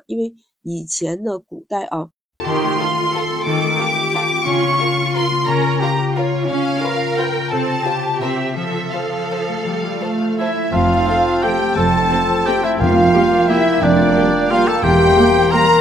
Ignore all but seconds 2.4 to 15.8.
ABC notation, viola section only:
X:1
M:3/4
L:1/8
Q:1/4=174
K:F
V:1 name="Viola section"
_E,2 z4 | _E,2 z4 | _D2 z4 | _D2 z4 |
_D2 z4 | C2 z2 C2 | F,2 F,4 | G,2 A,4 |
z2 [CA]2 [CA]2 | z2 [CA]2 [CA]2 | z2 [B,G]2 [B,G]2 | z2 [B,G]2 [B,G]2 |
z2 [B,G]2 [B,G]2 |]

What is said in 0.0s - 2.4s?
因为以前的古代啊，